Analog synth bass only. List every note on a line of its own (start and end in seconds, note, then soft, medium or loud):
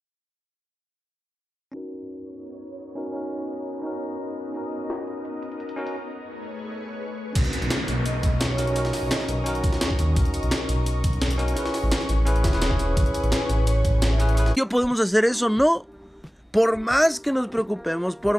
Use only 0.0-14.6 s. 7.36 7.44 B1 loud
7.62 7.70 B1 medium
7.88 7.96 B1 medium
7.97 8.22 B1 medium
8.23 8.92 B1 loud
9.03 9.10 B1 medium
9.29 9.37 B1 medium
9.38 9.62 B1 medium
9.99 10.15 D#2 medium
10.16 10.25 B1 loud
10.43 10.51 B1 medium
10.69 10.77 B1 medium
10.78 11.03 B1 medium
11.04 11.55 B1 loud
11.83 11.91 A1 medium
12.10 12.18 A1 medium
12.19 12.46 A1 medium
12.44 12.78 E1 medium
12.79 12.95 E1 medium
12.97 13.05 A1 loud
13.24 13.31 A1 medium
13.50 13.58 A1 medium
13.59 13.83 A1 medium
13.85 14.54 A1 loud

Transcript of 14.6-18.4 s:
yo podemos hacer eso? No. Por más que nos preocupemos, por